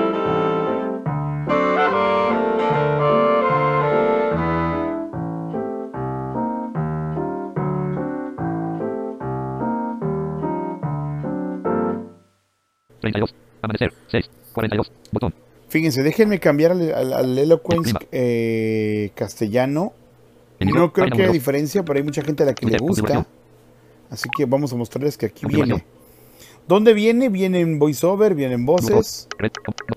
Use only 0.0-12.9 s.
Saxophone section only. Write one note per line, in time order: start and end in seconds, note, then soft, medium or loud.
0.00 0.11 E4 medium
0.10 0.88 G3 medium
0.10 0.88 C4 medium
0.10 0.88 D#4 medium
0.10 0.88 A4 medium
1.49 1.72 C4 medium
1.49 1.72 F#4 medium
1.49 1.72 A4 medium
1.49 1.72 D5 loud
1.75 1.84 D4 loud
1.75 1.84 A4 loud
1.75 1.84 C5 loud
1.75 1.84 F#5 loud
1.85 1.89 C5 medium
1.90 2.29 A#3 loud
1.90 2.30 F4 medium
1.90 2.29 A4 medium
1.90 2.29 D5 loud
2.31 2.56 F3 medium
2.31 2.56 A3 medium
2.31 2.56 D4 medium
2.31 2.56 A#4 loud
2.57 2.69 F3 medium
2.57 2.69 A#3 medium
2.57 2.69 D4 medium
2.57 2.69 A4 medium
2.72 2.95 F3 medium
2.72 2.95 A3 medium
2.72 2.95 D4 medium
2.72 2.95 A#4 loud
2.98 3.37 A#3 medium
2.98 3.37 F4 medium
2.98 3.37 A4 medium
2.98 3.37 D5 loud
3.38 3.78 A#3 medium
3.38 3.78 F4 medium
3.38 3.78 A4 medium
3.38 3.78 C5 loud
3.79 4.33 F3 medium
3.79 4.33 D4 medium
3.79 4.33 A4 medium
3.79 4.33 A#4 loud
4.34 4.96 E3 medium
4.34 4.96 B3 medium
4.34 4.96 D4 medium
4.34 4.96 G#4 medium